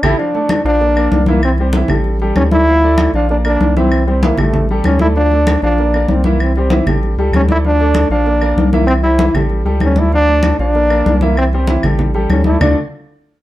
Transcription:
0.03 analog synth bass A1, trombone E4, grand piano E4 G4 A4, low conga, claves
0.18 grand piano F3 F4 F5, trombone D4, high conga
0.35 grand piano A3 A4 D5, high conga
0.49 high conga, claves
0.64 analog synth bass A#1, grand piano F3 F4 F5, trombone D4, high conga
0.81 grand piano A#3 A#4 D5, high conga
0.96 grand piano A#3 A#4 D5, high conga, claves
1.11 analog synth bass C2, high conga
1.26 grand piano E3 E4 E5, trombone A#3, high conga
1.42 trombone C4, high conga, claves
1.58 grand piano G3 G4 C5, trombone C4, high conga
1.73 grand piano E3 E4 E5, high conga
1.88 analog synth bass A1, grand piano G3 G4 A4, high conga, low conga, claves
2.04 high conga
2.20 grand piano G3 G4 A4, high conga
2.36 analog synth bass D2, trombone C#4, high conga, claves
2.51 grand piano A3 A4 D5, trombone E4, high conga
2.67 grand piano F3 F4 F5, high conga
2.82 grand piano A3 A4 D5, high conga
2.98 high conga, claves
3.13 analog synth bass A#1, grand piano F3 F4 F5, trombone D4, high conga
3.29 grand piano A#3 A#4 D5, trombone D4, high conga
3.45 grand piano A#3 A#4 D5, trombone D4, high conga, claves
3.60 analog synth bass C2, high conga
3.76 grand piano E3 E4 E5, trombone C4, high conga
3.92 high conga, claves
4.07 grand piano G3 G4 C5, trombone C4, high conga
4.23 grand piano E3 E4 E5, trombone A#3, high conga
4.37 analog synth bass A1, grand piano G3 G4 A4, trombone A3, high conga, low conga, claves
4.54 high conga, low conga
4.69 grand piano G3 G4 A4, high conga
4.84 analog synth bass D2, trombone C#4, high conga, claves
4.99 grand piano A3 A4 D5, trombone E4, high conga
5.16 grand piano F3 F4 F5, trombone D4, high conga
5.32 grand piano A3 A4 D5, high conga
5.47 high conga, claves
5.62 analog synth bass A#1, grand piano F3 F4 F5, trombone D4, high conga
5.78 grand piano A#3 A#4 D5, high conga
5.94 grand piano A#3 A#4 D5, high conga, claves
6.08 analog synth bass C2, trombone C4, high conga
6.24 grand piano E3 E4 E5, trombone A#3, high conga
6.40 trombone C4, high conga, claves
6.56 grand piano G3 G4 C5, trombone C4, high conga
6.70 grand piano E3 E4 E5, high conga
6.86 analog synth bass A1, grand piano G3 G4 A4, high conga, low conga, claves
7.03 high conga
7.17 analog synth bass C#2, grand piano G3 G4 A4, high conga
7.32 analog synth bass D2, trombone C#4, high conga, claves
7.49 grand piano A3 A4 D5, trombone E4, high conga
7.65 grand piano F3 F4 F5, trombone D4, high conga
7.80 grand piano A3 A4 D5, high conga
7.95 high conga, claves
8.10 analog synth bass A#1, grand piano F3 F4 F5, trombone D4, high conga
8.26 grand piano A#3 A#4 D5, high conga
8.42 grand piano A#3 A#4 D5, high conga, claves
8.56 analog synth bass C2, high conga
8.73 grand piano E3 E4 E5, trombone A#3, high conga
8.87 trombone C4, high conga, claves
9.03 grand piano G3 G4 C5, trombone E4, high conga
9.19 grand piano E3 E4 E5, high conga
9.34 analog synth bass A1, grand piano G3 G4 A4, high conga, low conga, claves
9.49 high conga
9.65 analog synth bass C#2, grand piano G3 G4 A4, high conga
9.80 analog synth bass D2, high conga, claves
9.85 trombone C#4
9.96 grand piano A3 A4 D5, trombone E4, high conga
10.12 grand piano F3 F4 F5, trombone D4, high conga
10.28 grand piano A3 A4 D5, high conga
10.43 high conga, claves
10.59 analog synth bass A#1, grand piano F3 F4 F5, trombone D4, high conga
10.75 grand piano A#3 A#4 D5, high conga
10.90 grand piano A#3 A#4 D5, high conga, claves
11.06 analog synth bass C2, high conga
11.21 grand piano E3 E4 E5, trombone A#3, high conga
11.37 trombone C4, high conga, claves
11.53 grand piano G3 G4 C5, trombone C4, high conga
11.67 grand piano E3 E4 E5, high conga
11.83 analog synth bass A1, grand piano G3 G4 A4, high conga, low conga, claves
11.99 high conga, low conga
12.14 grand piano G3 G4 A4, high conga
12.29 analog synth bass D2, trombone C#4, high conga, claves
12.44 grand piano A3 A4 D5, trombone E4, high conga
12.60 analog synth bass D2, grand piano D3 A3 D4 F4 A4 D5, trombone D4, low conga, claves

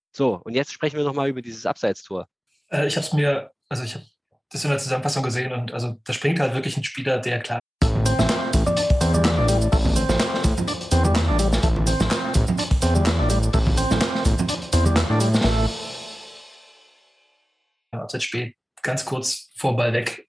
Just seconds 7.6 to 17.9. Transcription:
7.82 analog synth bass A1, tonewheel organ A3, kick, closed hi-hat, shaker
7.95 high conga
8.06 tonewheel organ C4, closed hi-hat, open hi-hat, shaker
8.19 analog synth bass A1, synth pluck E5, snare, low conga, shaker
8.29 snare, clap, closed hi-hat, shaker
8.53 analog synth bass A1, kick, closed hi-hat, open hi-hat, high conga, shaker
8.66 synth pluck D5, low conga, shaker
8.77 tonewheel organ D4, closed hi-hat, shaker
8.90 kick, open hi-hat
9.01 analog synth bass E2, tonewheel organ C4, closed hi-hat, open hi-hat, shaker
9.14 tonewheel organ G3, synth pluck D5, high conga, shaker
9.25 tonewheel organ E4, synth pluck D5, snare, clap, closed hi-hat, shaker
9.37 analog synth bass A1, tonewheel organ D4
9.48 tonewheel organ G3, closed hi-hat, open hi-hat, shaker
9.61 shaker
9.72 analog synth bass A1, tonewheel organ A3, kick, open hi-hat, shaker
9.85 kick, high conga
9.96 tonewheel organ C4, closed hi-hat, open hi-hat, shaker
10.09 analog synth bass A1, synth pluck C5, snare, low conga, shaker
10.20 synth pluck C5, snare, clap, closed hi-hat, shaker
10.34 snare
10.44 analog synth bass A1, kick, closed hi-hat, open hi-hat, high conga, shaker
10.57 low conga, shaker
10.68 tonewheel organ D4, closed hi-hat, shaker
10.81 closed hi-hat
10.91 analog synth bass E2, tonewheel organ C4, closed hi-hat, open hi-hat, shaker
11.04 tonewheel organ G3, high conga, shaker
11.15 tonewheel organ E4, snare, clap, closed hi-hat, shaker
11.28 analog synth bass A1, tonewheel organ D4
11.39 tonewheel organ G3, closed hi-hat, open hi-hat, shaker
11.53 snare, shaker
11.63 analog synth bass A1, tonewheel organ A3, kick, closed hi-hat, shaker
11.76 high conga
11.87 tonewheel organ C4, closed hi-hat, open hi-hat, shaker
12.00 analog synth bass A1, snare, low conga, shaker
12.11 snare, clap, closed hi-hat, shaker
12.34 analog synth bass A1, kick, closed hi-hat, open hi-hat, high conga, shaker
12.47 low conga, shaker
12.58 tonewheel organ D4, closed hi-hat, shaker
12.71 kick, open hi-hat
12.82 analog synth bass E2, tonewheel organ C4, closed hi-hat, open hi-hat, shaker
12.95 tonewheel organ G3, high conga, shaker
13.06 tonewheel organ E4, snare, clap, closed hi-hat, shaker
13.19 analog synth bass A1, tonewheel organ D4
13.30 tonewheel organ G3, closed hi-hat, open hi-hat, shaker
13.43 shaker
13.53 analog synth bass A1, tonewheel organ A3, kick, open hi-hat, shaker
13.67 kick, high conga
13.77 tonewheel organ C4, closed hi-hat, open hi-hat, shaker
13.91 analog synth bass A1, snare, low conga, shaker
14.01 snare, clap, closed hi-hat, shaker
14.15 snare
14.25 analog synth bass A1, kick, closed hi-hat, open hi-hat, high conga, shaker
14.38 low conga, shaker
14.48 tonewheel organ D4, closed hi-hat, shaker
14.62 closed hi-hat
14.73 analog synth bass E2, tonewheel organ C4, closed hi-hat, open hi-hat, shaker
14.85 tonewheel organ G3, high conga, shaker
14.96 tonewheel organ E4, snare, clap, closed hi-hat, shaker
15.10 analog synth bass A2, tonewheel organ D4
15.20 tonewheel organ G3, closed hi-hat, open hi-hat, shaker
15.34 snare, shaker
15.44 analog synth bass A1, tonewheel organ A3, snare, open hi-hat

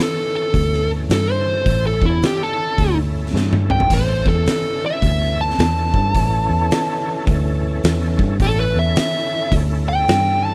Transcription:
Already playing: tonewheel organ E3 C#4 A4
0.02 lead electric guitar A4
0.36 lead electric guitar A4
0.54 fingered electric bass D2, kick, open hi-hat
0.73 snare
1.09 fingered electric bass G2, lead electric guitar A4, snare, open hi-hat
1.31 lead electric guitar C5
1.66 fingered electric bass A1, tonewheel organ C#4 E4 A4, kick, open hi-hat
1.87 lead electric guitar A4
2.02 fingered electric bass E2, lead electric guitar E4, kick
2.22 lead electric guitar G4, muted fingered electric bass stroke, snare, open hi-hat
2.43 lead electric guitar A4
2.78 fingered electric bass D2, kick, open hi-hat
3.26 snare
3.33 fingered electric bass G2, snare
3.53 high tom
3.70 lead electric guitar G5, mid tom
3.80 floor tom
3.90 fingered electric bass A1, tonewheel organ E3 C#4 A4, lead electric guitar C5, kick, open hi-hat, crash
4.25 fingered electric bass E2, lead electric guitar A4, kick
4.46 muted fingered electric bass stroke, snare, open hi-hat
4.86 lead electric guitar E5
5.02 fingered electric bass D2, kick, open hi-hat
5.21 snare
5.41 lead electric guitar A5
5.50 snare
5.59 fingered electric bass E2, lead electric guitar A5, snare, open hi-hat
5.94 fingered electric bass G2, kick
6.14 fingered electric bass A1, tonewheel organ E3 C#4 A4, kick, open hi-hat
6.49 fingered electric bass E2
6.71 muted fingered electric bass stroke, snare, open hi-hat
7.27 fingered electric bass D2, kick, open hi-hat
7.84 fingered electric bass E2, snare, open hi-hat
8.19 fingered electric bass G2, kick
8.40 fingered electric bass A1, tonewheel organ C#4 E4 A4, lead electric guitar A4, kick, open hi-hat
8.60 lead electric guitar B4
8.76 fingered electric bass E2, lead electric guitar E5
8.96 lead electric guitar E5, muted fingered electric bass stroke, snare, open hi-hat
9.52 fingered electric bass D2, kick, open hi-hat
9.88 lead electric guitar G5
10.08 fingered electric bass G2, snare, open hi-hat
10.45 lead electric guitar A5

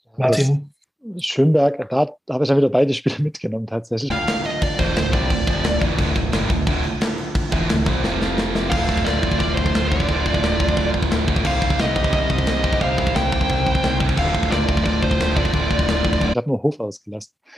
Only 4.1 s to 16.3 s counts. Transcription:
Already playing: pipe organ D3 A3 D4 F4
4.11 lead electric guitar F5, crash
4.27 snare, crash
4.45 lead electric guitar D#5, crash
4.62 lead electric guitar D5, kick, crash
4.79 picked electric bass E1, distorted electric guitar E2 B2 E3, lead electric guitar C5, kick, crash
4.96 picked electric bass D1, distorted electric guitar D2 A2, snare, crash
5.13 picked electric bass C2, distorted electric guitar C3 G3 C4, lead electric guitar D5, kick, crash
5.30 picked electric bass D1, distorted electric guitar D2 A2, kick, crash
5.47 picked electric bass F1, distorted electric guitar F2 C3 F3, kick, crash
5.64 picked electric bass D1, distorted electric guitar D2 A2, snare, crash
5.81 picked electric bass E1, distorted electric guitar E2 B2 E3, kick, crash
5.98 picked electric bass D1, distorted electric guitar D2 A2 D3, kick, crash
6.16 picked electric bass D1, distorted electric guitar D2 A2, kick, crash
6.33 picked electric bass G1, distorted electric guitar G2 D3 G3, snare, crash
6.50 picked electric bass D1, distorted electric guitar D2 A2, kick, crash
6.67 picked electric bass D1, distorted electric guitar D2 A2 D3, kick, crash
6.84 crash
7.01 snare, crash
7.18 crash
7.35 kick, crash
7.52 picked electric bass E1, distorted electric guitar E2 B2 E3, kick, crash
7.69 picked electric bass D1, distorted electric guitar D2 A2, snare, crash
7.86 picked electric bass C2, distorted electric guitar C3 G3 C4, kick, crash
8.03 picked electric bass F1, distorted electric guitar F2 C3 F3, pipe organ F3 C4 G4 F5, snare
8.22 snare
8.38 snare
8.55 snare
8.70 picked electric bass D1, distorted electric guitar D2 A2, pipe organ D3 A3 F4, lead electric guitar A4 F5, kick, crash, china
8.75 distorted electric guitar D3
8.89 picked electric bass D1, kick
8.97 kick
9.04 picked electric bass D1, lead electric guitar F4 D5, snare, china
9.23 picked electric bass D1, kick
9.32 kick
9.39 picked electric bass D1, lead electric guitar F4 D5, kick, china
9.54 picked electric bass D1, lead electric guitar F4 C5, kick
9.66 kick
9.74 picked electric bass D1, snare, china
9.88 distorted electric guitar D3, lead electric guitar F4 D5, kick
9.93 distorted electric guitar D2 A2
10.00 kick
10.08 picked electric bass D1, distorted electric guitar D2 A2 D3, kick, china
10.26 picked electric bass D1, kick
10.34 kick
10.42 picked electric bass D1, snare, china
10.60 picked electric bass D1, kick
10.69 kick
10.77 picked electric bass D1, kick, china
10.94 picked electric bass D1, kick
11.02 kick
11.11 picked electric bass D1, snare, china
11.27 distorted electric guitar D2 A2 D3, kick
11.36 kick
11.44 picked electric bass C2, distorted electric guitar C3 G3 C4, pipe organ C3 G3 D#4, lead electric guitar C5 F5, kick, crash, china
11.62 picked electric bass C2, kick
11.70 kick
11.79 picked electric bass C2, lead electric guitar G4 D#5, snare, china
11.96 picked electric bass C2, kick
12.04 kick
12.12 picked electric bass C2, lead electric guitar G4 D#5, kick, china
12.30 picked electric bass C2, kick
12.38 kick
12.46 picked electric bass C2, snare, china
12.63 distorted electric guitar G3 C4, kick
12.68 distorted electric guitar C3
12.73 kick
12.81 picked electric bass C2, distorted electric guitar C3 G3 C4, lead electric guitar C5 F5, kick, china
12.98 picked electric bass C2, kick
13.07 kick
13.15 picked electric bass C2, lead electric guitar C5 G5, snare, china
13.32 picked electric bass C2, kick
13.41 kick
13.50 picked electric bass C2, kick, china
13.66 picked electric bass C2, kick
13.75 kick
13.83 picked electric bass C2, snare, china
13.99 distorted electric guitar G3 C4, kick
14.04 distorted electric guitar C3
14.09 kick
14.16 picked electric bass D1, distorted electric guitar D2 A2 D3, pipe organ D3 A3 F4, lead electric guitar A4 F5, kick, china, crash
14.34 picked electric bass D1, kick
14.43 kick
14.51 picked electric bass D1, lead electric guitar F4 D5, snare, china
14.68 picked electric bass D1, kick
14.77 kick
14.84 picked electric bass D1, lead electric guitar F4 D5, kick, china
15.02 picked electric bass D1, lead electric guitar F4 C5, kick
15.11 kick
15.20 picked electric bass D1, snare, china
15.35 distorted electric guitar D2 A2 D3, lead electric guitar F4 D5, kick
15.45 kick
15.53 picked electric bass D1, distorted electric guitar D2 A2 D3, kick, china
15.70 picked electric bass D1, kick
15.79 kick
15.88 picked electric bass D1, snare, china
16.04 picked electric bass D1, kick
16.13 kick
16.21 picked electric bass D1, kick, china

